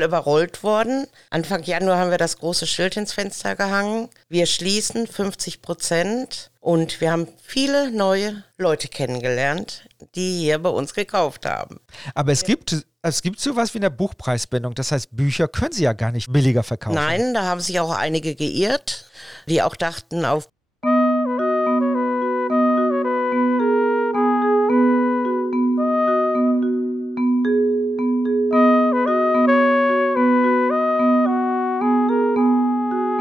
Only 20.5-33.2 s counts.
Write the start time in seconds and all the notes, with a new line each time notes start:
20.83 B3 D#5
21.26 B4
21.39 F#4 D#5
21.66 B3
21.81 C#5
21.95 B4
22.22 F#4
22.50 B3 D#5
22.77 F#4
22.91 C#5
23.05 B4
23.32 B3
23.59 G#4 A#4
24.14 B3 G#4
24.42 G#4
24.70 B3 B4
25.25 F#4
25.53 B3
25.79 D#5
26.08 F#4
26.35 B3
26.62 F#4
27.17 B3
27.45 G#4
27.99 B3
28.25 G#4
28.53 B3 D#5
28.93 B4
29.07 F#4 D#5
29.34 B3
29.48 C#5
29.89 F#4
30.16 B3 B4
30.44 F#4
30.71 D#5
30.99 B3
31.26 F#4
31.81 B3 G#4
32.09 G#4 A#4
32.36 B3 G#4
32.91 F#4